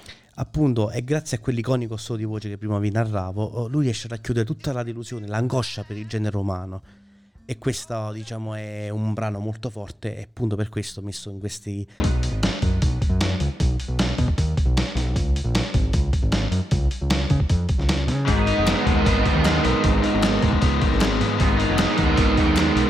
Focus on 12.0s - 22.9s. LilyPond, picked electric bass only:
\new Staff \with { instrumentName = "Picked electric bass" } { \clef bass \time 4/4 \key b \major \tempo 4 = 154 b,,8. gis,,8 r16 fis,8 b,,8 r16 fis,8. cis,16 r16 | b,,8 r16 b,,8. b,16 r16 dis,8 r16 b,,8 r16 b,,8 | cis,8. ais,,8 r16 gis,,8 cis,8 r16 gis,,8. fis,16 r16 | cis,8 r16 cis,8. cis16 r16 eis,8 r16 cis,8. cis8 |
gis,,8. eis,,8 r16 dis,8 gis,,8 r16 dis,8. b,,16 r16 | gis,,8 r16 gis,,8. gis,16 r16 cis,8 r16 gis,,8. gis,8 | gis,,8. eis,,8 r16 dis,8 gis,,8 r16 dis,8. b,,16 r16 | }